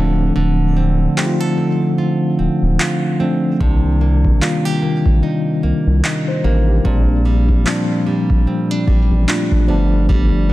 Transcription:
Already playing: D1 D3 F3 A3 C4 D4 F4 A4
0.36 D1 D3
0.77 C4
1.17 F3 A3 C4 D#4 G4, clap
1.26 F4
1.41 A4
1.57 C4
1.98 F4
2.39 D1 C4
2.62 D1
2.79 F4, clap
3.20 F3 A3 C4 D4
3.60 C2 C3 D#3 G3 A#3 D4, kick
4.01 A#3
4.25 kick
4.41 D#3 G3 A#3 F4, clap
4.65 G4
4.82 A#3
5.06 kick
5.23 D#4
5.63 C2 A#3
5.87 C2
6.04 D#4, clap
6.28 D#4 C5
6.44 A1 A#3 D4 A#4
6.69 A#3 G4
6.84 A#1 A#2 F3 G3 C4 D4, kick
7.25 G3
7.49 kick
7.65 F3 G3 C4 D4 F4, clap
8.07 G3
8.30 kick
8.47 C4
8.71 D4
8.87 A1 G3 A#3 G4, kick
9.11 A1
9.28 A3 D4 F4, clap
9.52 F3 D4, kick
9.68 G1 F3 G3 A3 B3 D4
10.09 G3, kick
10.49 B3

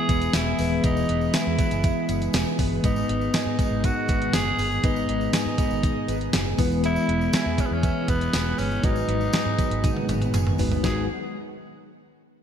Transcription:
Already playing: B2 E3 G#3 B3 E4 G#4 B4
0.09 E1 B3, kick, closed hi-hat, tambourine
0.22 closed hi-hat, tambourine
0.33 E1 E4 G#4, snare, closed hi-hat, tambourine
0.58 D#1 E3 G#3 B3 G#4 B4, open hi-hat, tambourine
0.84 E1 B3 D#4, kick, closed hi-hat, tambourine
0.97 tambourine
1.09 E1 B3, closed hi-hat
1.21 tambourine
1.33 E4 G#4, snare, closed hi-hat, tambourine
1.47 E2
1.58 B3, kick, closed hi-hat, tambourine
1.71 F#1, closed hi-hat, tambourine
1.83 E4, kick, closed hi-hat, tambourine
2.08 F#1 B3, closed hi-hat, tambourine
2.21 closed hi-hat, tambourine
2.33 E1 G#4, snare, closed hi-hat, tambourine
2.59 G1 B3, kick, open hi-hat, tambourine
2.83 G#1 G#2 D#3 G#3 B3 D#4 B4, kick, closed hi-hat, tambourine
2.96 tambourine
3.09 G#1 B3, closed hi-hat
3.21 tambourine
3.34 D#4 G#4, snare, closed hi-hat, tambourine
3.46 G#2
3.59 B3, kick, closed hi-hat, tambourine
3.71 G#1
3.84 D#4 F#4, kick, closed hi-hat, tambourine
4.08 G#1 B3, kick, closed hi-hat, tambourine
4.22 closed hi-hat
4.33 F#1 G#4, snare, closed hi-hat, tambourine
4.58 G1 B3, open hi-hat, tambourine
4.71 tambourine
4.82 G#1 G#2 G#3 B3 D#4 B4, kick, closed hi-hat, tambourine
4.96 tambourine
5.09 G#1 B3, closed hi-hat
5.21 tambourine
5.33 D#4 G#4, snare, closed hi-hat, tambourine
5.46 G#2
5.58 B3, kick, closed hi-hat, tambourine
5.71 G#1, tambourine
5.83 D#4, kick, closed hi-hat, tambourine
6.08 G#1 B3, closed hi-hat, tambourine
6.21 closed hi-hat
6.33 F#1 G#4, snare, closed hi-hat, tambourine
6.57 E1 B2 E3 G#3 B3 E4 B4, kick, open hi-hat, tambourine
6.71 tambourine
6.84 B3 E4, closed hi-hat, tambourine
6.96 tambourine
7.08 E1 B3, closed hi-hat
7.21 tambourine
7.33 E4 G#4, muted fingered electric bass stroke, snare, closed hi-hat, tambourine
7.46 E2
7.58 B3 C#4, kick, closed hi-hat, tambourine
7.66 B3
7.71 E2 C#4
7.83 E4, kick, closed hi-hat, tambourine
8.08 E1 B3, kick, closed hi-hat, tambourine
8.21 closed hi-hat, tambourine
8.33 E1 G#4, snare, closed hi-hat, tambourine
8.58 G1 B3 C#4, open hi-hat, tambourine
8.71 tambourine
8.82 G#1 G#2 D#3 F#3 G#3 B3 D#4 F#4 B4, kick, closed hi-hat, tambourine
8.96 tambourine
9.08 G#1 B3, closed hi-hat
9.21 tambourine
9.33 G#4, muted fingered electric bass stroke, snare, closed hi-hat, tambourine
9.46 G#2
9.59 B3, kick, closed hi-hat, tambourine
9.71 G#1, closed hi-hat
9.84 D#4, kick, closed hi-hat, high tom, tambourine
9.97 high tom
10.09 G#1 B3, closed hi-hat, mid tom, tambourine
10.21 closed hi-hat, mid tom, tambourine
10.34 F#1 G#4, closed hi-hat, mid tom, tambourine
10.47 mid tom
10.58 G1 G#3 B3 D#4 F#4 B4, floor tom, open hi-hat, tambourine
10.71 floor tom, tambourine
10.83 G#1 D#3 F#3 G#3 B3 D#4 F#4 G#4 B4, kick, snare, tambourine

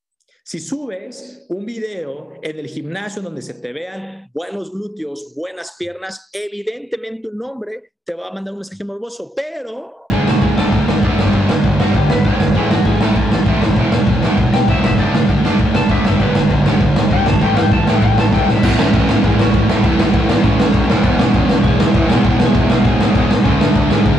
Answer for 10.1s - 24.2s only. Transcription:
10.12 F#1 D3 A3 D4 G#4, kick, crash
10.27 E1 D3 A3 F#4, snare
10.42 F#1 D3 A3 G#4, kick, crash
10.57 F#1 D3 A3 D4 A4, snare
10.72 F#1 D3 A3, kick, crash
10.88 F#1 D3 A3, snare
11.03 F#1 D3 A3 D4, kick, crash
11.18 G1 G2 D3 G3, snare
11.26 kick
11.33 G1 G2 D3 G3, kick, crash
11.48 G1 G2 D3, snare
11.64 G1 G2 D3, kick, crash
11.79 G1 G2 D3 G3 F#4, snare
11.95 G1 G2 D3 G4, kick, crash
12.09 G1 G2 D3 B4, snare
12.25 G1 G2 D3 G3 C#5, kick, crash
12.40 G1 G2 D3, snare
12.48 kick
12.55 A1 A2 E3 A3 G#4, kick, crash
12.71 F#1 A2 E3 F#4, snare
12.85 A1 A2 E3 G#4, kick, crash
13.01 A1 A2 E3 A3 A4, snare
13.15 A1 A2 E3, kick, crash
13.31 A1 A2 E3, snare
13.46 A1 A2 E3 A3, kick, crash
13.62 D#2 A2 E3, snare
13.69 kick
13.76 E1 E2 B2 E3, kick, crash
13.92 E1 E2 B2, snare
14.07 E1 E2 B2, kick, crash
14.23 E1 E2 B2 E3, snare
14.38 E1 E2 B2, kick, crash
14.53 E1 E2 B2 G5, snare
14.68 E1 E2 B2 E3 E5, kick, crash
14.84 E1 E2 B2 E5, snare
14.91 kick
14.98 F#1 D3 A3 D4 D5, kick, crash
15.14 E1 D3 A3, snare
15.29 F#1 D3 A3, kick, crash
15.45 F#1 D3 A3 D4, snare
15.59 F#1 D3 A3, kick, crash
15.75 F#1 D3 A3 A5, snare
15.89 F#1 D3 A3 D4 E5, kick, crash
16.05 G1 G2 D3 G3 E5, snare
16.12 kick
16.20 G1 G2 D3 G3 B4, kick, crash
16.35 G1 G2 D3, snare
16.50 G1 G2 D3, kick, crash
16.66 G1 G2 D3 G3, snare
16.81 G1 G2 D3, kick, crash
16.96 G1 G2 D3, snare
17.11 G1 G2 D3 G3 G5, kick, crash
17.26 B1 G2 D3 A5, snare
17.34 kick
17.41 A1 A2 E3 A3 G5, kick, crash
17.57 F#1 A2 E3 G5, snare
17.71 A1 A2 E3 A5, kick, crash
17.87 A1 A2 E3 A3 G5, snare
18.02 A1 A2 E3 G5, kick, crash
18.18 A1 A2 E3 A5, snare
18.33 A1 A2 E3 A3 G5, kick, snare
18.48 E1 A2 E3 E5, snare
18.63 A1 A2 E3 A3 B3, kick, crash
18.79 A1 C#4, snare
18.94 A1, kick, crash
19.09 E2, snare
19.24 A1 G#4, kick, crash
19.39 A1 F#4, snare
19.54 A1, kick, crash
19.69 A1 A2 E3 A3, snare
19.83 A1 A2 E3 E4, kick, crash
19.88 A3
19.99 A1, snare
20.13 A1, kick, crash
20.29 E2, snare
20.43 A1 C#4, kick, crash
20.60 A1, snare
20.74 A1, kick, crash
20.89 E1 E2 B2 E3, snare
21.03 E1 B3, kick, crash
21.19 E1 C#4, snare
21.34 E1, kick, crash
21.49 B1, snare
21.63 E1 G#4, kick, crash
21.80 E1, snare
21.86 E4
21.94 E1 E2 B2 E3, kick, crash
22.09 E1 E2 B2 G#4, snare
22.13 E3
22.23 E1 B3, kick, crash
22.40 E1, snare
22.46 G#4
22.54 E1, kick, crash
22.69 B1 F#4, snare
22.84 E1 G#4, kick, crash
23.00 E1, snare
23.15 E1 E2 B2 E3, kick, crash
23.31 E1, snare
23.44 D2 D3 A3 C#4, kick, crash
23.48 D4
23.60 D2 D4, snare
23.75 D2, kick, crash
23.90 A2 G#4, snare
24.06 D2, kick, crash

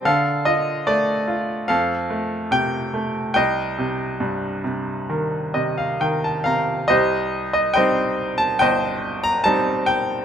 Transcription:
0.05 D3 A4 F5
0.45 F4 D#5
0.87 A3 D5
1.28 F4
1.68 F2 A4 F5
2.10 A3
2.51 C3 G5
2.94 A3
3.34 C2 D#5 G5
3.78 C3
4.20 G2
4.64 C3
5.10 D#3
5.54 C3 D#5
5.78 F5
6.01 D#3 G5
6.24 A5
6.44 C3 F5 A#5
6.88 C2 G4 C5 D#5
7.53 D#5
7.74 G3 C4 C5 D#5 G5
7.78 D#4
8.38 A5
8.59 G1 C5 D#5 G5
9.24 A#5
9.44 G3 C4 D#4 A5
9.86 G5

